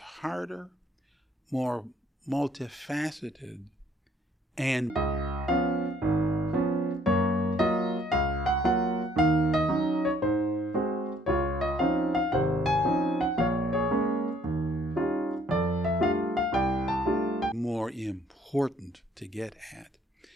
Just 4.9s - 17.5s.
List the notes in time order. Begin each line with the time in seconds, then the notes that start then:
4.96 C#2 D#5
5.48 F3 B3 C#4 F5
6.02 G#1 G#2
6.53 F3 B3 C#4
7.06 F#2 A#3 C#5
7.59 F#3 A#3 F4 D#5
8.12 C#2 F5
8.46 F#5
8.64 F#3 A#3 F4 F#5
9.16 D#2 D#3 F5
9.54 D#5
9.68 F#3 C#4 D#4
10.05 C#5
10.22 G#2 C5
10.74 G#3 C4 F#4
11.26 C#2 F4 C#5
11.61 D#5
11.79 F3 C4 C#4 D#4 F5
12.15 F5
12.32 G#1 C3 C5 F#5
12.66 G#5
12.85 F3 C4 C#4 D#4
13.21 F#5
13.38 A#1 A#2 C#5 F5
13.73 G#4 C#5
13.91 G#3 A#3 C#4
14.44 D#2
14.96 G3 C#4 D#4 F4
15.49 F2 A4 D5
15.84 E5
16.00 G3 A3 D4 F4 F5
16.37 F5
16.52 C2 D5 G5
16.88 A5
17.05 G3 A3 D4 F4
17.42 G5